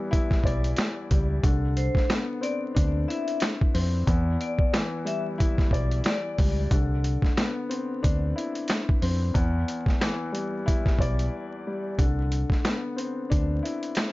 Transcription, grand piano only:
Already playing: E2 E3 G3
0.11 E4
0.45 D5
1.12 G3
1.44 D3
2.10 B3
2.41 C4
2.75 D4
3.08 E4
3.74 C4
4.07 E2
4.73 E3
5.05 G3
5.38 E4
5.73 D5
6.40 G3
6.72 D3
7.38 B3
7.69 C4
8.03 D4
8.36 E4
9.02 C4
9.34 E2
10.01 E3
10.32 G3
10.66 E4
11.00 D5
11.67 G3
11.99 D3
12.65 B3
12.96 C4
13.30 D4
13.63 E4

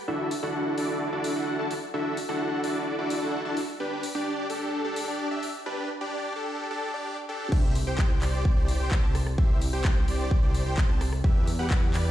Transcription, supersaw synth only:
0.08 D4 E4 F#4 A4 E5
0.43 D4 E4 F#4 A4 F#5
0.78 D4 E4 F#4 A4 D5
1.13 D4 E4 F#4 A4 D5
1.36 D4 E4 F#4 A4 F#5
1.59 D4 E4 F#4 A4 A5
1.94 D4 E4 F#4 A4 E5
2.29 D4 E4 F#4 A4 F#5
2.64 D4 E4 F#4 A4 D5
2.99 D4 E4 F#4 A4 D5
3.22 D4 E4 F#4 A4 F#5
3.45 D4 E4 F#4 A4 A5
3.80 D4 G4 B4
4.15 D4 G4 D5
4.50 D4 G4 A4
4.85 D4 G4 A4
5.08 D4 G4 D5
5.31 D4 G4 E5
5.66 D4 G4 B4
6.01 D4 G4 D5
6.36 D4 G4 A4
6.71 D4 G4 A4
6.94 D4 G4 D5
7.29 D4 G4 A4
7.52 G4 C5 E5
7.87 G4 C5 G5
8.22 G4 C5 D5
8.57 G4 C5 D5
8.80 G4 C5 G5
9.03 G4 C5 A5
9.38 G4 C5 E5
9.73 G4 C5 G5
10.08 G4 C5 D5
10.43 G4 C5 D5
10.66 G4 C5 G5
10.89 G4 C5 A5
11.24 G4 B4 E5
11.59 G4 B4 F#5
11.94 G4 B4 D5

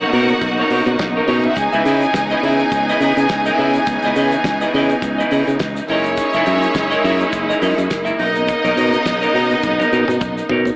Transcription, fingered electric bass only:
0.13 B2
0.42 B1
0.70 B2
0.86 B2
0.99 B1
1.28 B2
1.57 C#2
1.73 C#2
1.85 C#3
2.14 C#2
2.43 C#3
2.72 C#2
3.01 C#3
3.17 C#3
3.30 C#2
3.59 C#3
3.87 C#2
4.04 C#2
4.16 C#3
4.44 C#2
4.74 C#3
5.02 C#2
5.32 C#3
5.47 C#3
5.60 C#2
5.89 F#1
6.34 F#1
6.47 F#2
6.75 F#1
7.04 F#2
7.33 F#1
7.62 F#2
7.78 F#2
7.91 F#1
8.20 B1
8.65 B1
8.77 B2
9.06 B1
9.34 B2
9.64 B1
9.92 B2
10.09 B2
10.21 B1
10.50 B2

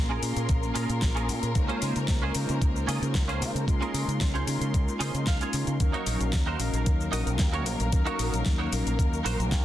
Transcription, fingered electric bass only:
Already playing: A#1
0.22 A#2
0.36 A#2
0.49 A#1
0.75 A#2
0.89 A#2
1.03 A#1
1.28 A#2
1.43 A#2
1.55 C#2
1.82 C#3
1.96 C#3
2.08 C#2
2.35 C#3
2.49 C#3
2.62 C#2
2.88 C#3
3.02 C#3
3.15 C#2
3.41 C#3
3.55 C#3
3.68 C#2
3.94 C#3
4.08 C#3
4.21 C#2
4.47 C#3
4.61 C#3
4.74 C#2
5.00 C#3
5.14 C#3
5.27 C#2
5.53 C#3
5.67 C#3
5.80 D#2
6.06 A#1
6.20 A#1
6.34 D#2
6.59 A#1
6.73 A#1
6.87 D#2
7.13 A#1
7.26 A#1
7.40 D#2
7.66 A#1
7.80 A#1
7.93 D#2
8.19 A#1
8.33 A#1
8.46 D#2
8.72 A#1
8.86 A#1
8.99 D#2
9.25 A#1
9.39 A#1
9.52 D#2

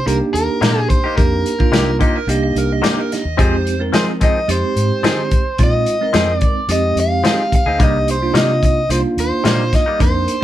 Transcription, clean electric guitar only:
0.61 C3 A#3 D#4 G4
1.04 A#3 D#4 G4
1.72 C3 A#3 D#4 G4
1.99 C3 A#3 D#4 G4
2.82 C3 A#3 D#4 G4
3.37 F3 C4 D#4 G#4
3.93 F3 C4 D#4 G#4
4.21 F3 C4 D#4 G#4
5.03 F3 C4 D#4 G#4
6.13 F3 C4 D#4 G#4
7.24 F3 C4 D#4 G#4
7.66 C4 D#4 G#4
7.79 C3 G3 A#3 D#4
8.34 C3 G3 A#3 D#4
9.44 C3 G3 A#3 D#4
9.86 G3 A#3 D#4

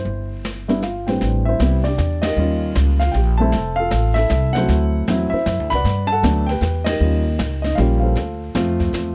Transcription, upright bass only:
0.05 G1
1.22 A1
1.60 C2
1.98 E2
2.37 D#2
2.76 C#2
3.15 A#1
3.53 F1
3.92 A1
4.30 C2
4.68 D2
5.08 E2
5.32 muted upright bass stroke
5.46 F#2
5.60 D2
5.72 C2
5.84 G2
6.23 D2
6.61 E2
7.00 D#2
7.40 C#2
7.78 A#1
8.16 D2
8.55 F2
8.93 E2

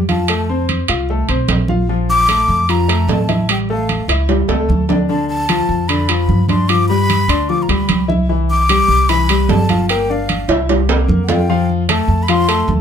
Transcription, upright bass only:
Already playing: F2
0.89 C2
1.29 B1
1.48 A#1
2.48 F2
3.08 A1
4.08 C#2
4.48 C#2
4.69 D2
5.69 F2
6.29 G2
7.28 D2
7.69 D2
7.89 C2
8.88 C2
9.49 G1
10.48 C2
11.08 F2
12.08 F2
12.68 D#2

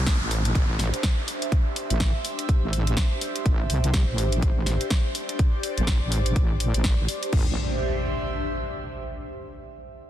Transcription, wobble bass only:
Already playing: C2
0.21 A1
0.55 A1
1.90 A1
2.63 A1
3.46 A1
3.70 C2
4.08 A1
4.42 A1
5.78 A1
6.02 A1
6.36 A1
6.74 A1
7.33 A1

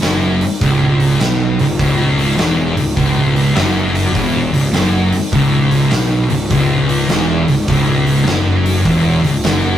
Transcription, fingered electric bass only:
0.03 F#1
0.62 C#1
1.21 B1
1.61 C#1
1.80 C#1
2.39 E1
2.78 C#1
2.97 C#1
3.57 F#1
4.15 E1
4.54 C#1
4.75 F#1
5.33 C#1
5.94 B1
6.32 C#1
6.51 C#1
7.10 E1
7.49 C#1
7.68 C#1
8.27 F#1
8.86 E1
9.24 C#1
9.44 F#1

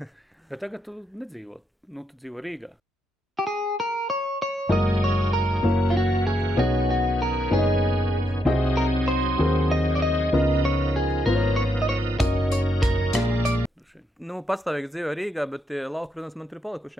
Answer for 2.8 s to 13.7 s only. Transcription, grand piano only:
4.69 G#3 D#4 F#4 A#4
5.63 A#3 E4 F#4 C#5
6.57 B2 B3 D#4 G#4 C#5
7.51 B3 D#4 G#4 C#5
7.59 D#5
8.46 C3 C4 F#4 G#4 D#5
9.38 C4 F#4 G#4 A#4
9.46 C5
10.33 C#3 B3 F4 A#4 D#5
11.27 B3 F4 A#4 C5
11.35 C#5
12.20 C#4 F#4 A#4 D#5
13.14 A#2 A#3 F4 G#4 D5

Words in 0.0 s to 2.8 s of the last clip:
Bet tagad tu nedzīvo. Nu, tu dzīvo Rīgā.